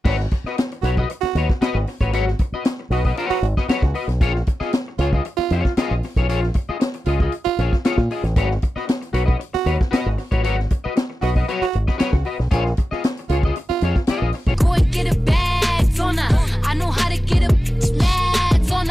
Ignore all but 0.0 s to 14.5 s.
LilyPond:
<<
  \new Staff \with { instrumentName = "Clean electric guitar" } { \time 4/4 \key gis \dorian \tempo 4 = 116 <fis' b' cis''>16 r8 <fis' b' dis''>16 r8 <fis' b' cis''>16 <fis' b' dis''>16 r8 <fis' b' cis''>16 r16 <fis' b' dis''>16 r8 <fis' b' cis''>16 | <fis' b' cis''>16 r8 <fis' b' dis''>16 r8 <fis' b' dis''>16 <fis' b' dis''>16 <fis' b' cis''>8 r16 <fis' b' dis''>16 <fis' b' cis''>16 r16 <fis' b' dis''>16 r16 | <eis' gis' cis''>16 r8 <eis' gis' dis''>16 r8 <eis' gis' cis''>16 <eis' gis' dis''>16 r8 <eis' gis' cis''>8 <eis' gis' dis''>16 r8 <eis' gis' cis''>16 | <eis' gis' cis''>16 r8 <eis' gis' dis''>16 r8 <eis' gis' dis''>16 <eis' gis' dis''>16 r8 <eis' gis' cis''>16 r16 <eis' gis' cis''>16 r16 <eis' gis' dis''>16 r16 |
<fis' b' cis''>16 r8 <fis' b' dis''>16 r8 <fis' b' cis''>16 <fis' b' dis''>16 r8 <fis' b' cis''>16 r16 <fis' b' dis''>16 r8 <fis' b' cis''>16 | <fis' b' cis''>16 r8 <fis' b' dis''>16 r8 <fis' b' dis''>16 <fis' b' dis''>16 <fis' b' cis''>16 r8 <fis' b' dis''>16 <fis' b' cis''>16 r16 <fis' b' dis''>16 r16 | <eis' gis' cis''>16 r8 <eis' gis' dis''>16 r8 <eis' gis' cis''>16 <eis' gis' dis''>16 r8 <eis' gis' cis''>16 r16 <eis' gis' dis''>8 r16 <eis' gis' cis''>16 | }
  \new Staff \with { instrumentName = "Tenor saxophone" } { \time 4/4 \key gis \dorian r4. fis'16 r8 fis'8 r4 r16 | r4. fis'16 r8 fis'8 r4 r16 | r4. eis'16 r8 eis'8 r4 r16 | r4. eis'16 r8 eis'8 r4 r16 |
r4. fis'16 r8 fis'8 r4 r16 | r4. fis'16 r8 fis'8 r4 r16 | r4. eis'16 r8 eis'8 r4 r16 | }
  \new Staff \with { instrumentName = "Fingered electric bass" } { \clef bass \time 4/4 \key gis \dorian gis,,8 r4 b,,8 r8 dis,16 r8 gis,,16 r16 a,,16 | gis,,8 r4 b,,8 r8 gis,,16 r8 cis,16 r16 b,,16 | ais,,8 r4 cis,8 r8 eis,16 r8 ais,,16 r16 b,,16 | ais,,8 r4 cis,8 r8 ais,,16 r8 ais,16 r16 a,,16 |
gis,,8 r4 b,,8 r8 dis,16 r8 gis,,16 r16 a,,16 | gis,,8 r4 b,,8 r8 gis,,16 r8 cis,16 r16 b,,16 | ais,,8 r4 cis,8 r8 eis,16 r8 ais,,16 r16 b,,16 | }
  \new DrumStaff \with { instrumentName = "Drums" } \drummode { \time 4/4 <cymc bd>16 sn16 <hh bd>16 sn16 <hh sn>16 hh16 hh16 bd16 hh16 sn16 hh16 <bd sn>16 <hh sn>8 <hho sn>16 <hh bd>16 | hh16 sn16 <hh bd>8 <hh sn>8 hho16 bd16 hh8 hh16 <bd sn>16 <hh sn>16 <bd sn>16 hho16 <hh sn>16 | <hh bd>16 sn16 <hh bd>16 sn16 <hh sn>8 hh16 bd16 hh16 sn16 hh16 <bd sn>16 <hh sn>8 <hho sn>16 <hh bd>16 | hh16 sn16 <hh bd>8 <hh sn>16 hh16 hh16 bd16 hh8 hh16 <bd sn>16 <hh sn>16 <bd sn>16 hho16 <hh sn>16 |
<hh bd>16 sn16 <hh bd>16 sn16 <hh sn>16 hh16 hh16 bd16 hh16 sn16 hh16 <bd sn>16 <hh sn>8 <hho sn>16 <hh bd>16 | hh16 sn16 <hh bd>8 <hh sn>8 hho16 bd16 hh8 hh16 <bd sn>16 <hh sn>16 <bd sn>16 hho16 sn16 | <hh bd>16 sn16 <hh bd>16 sn16 <hh sn>16 hh16 hh16 bd16 hh16 sn16 hh16 <bd sn>16 <hh sn>8 <hho sn>16 <hh bd>16 | }
>>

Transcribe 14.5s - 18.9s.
go and get a bag, don't I? I know how to get a bitch mad, don't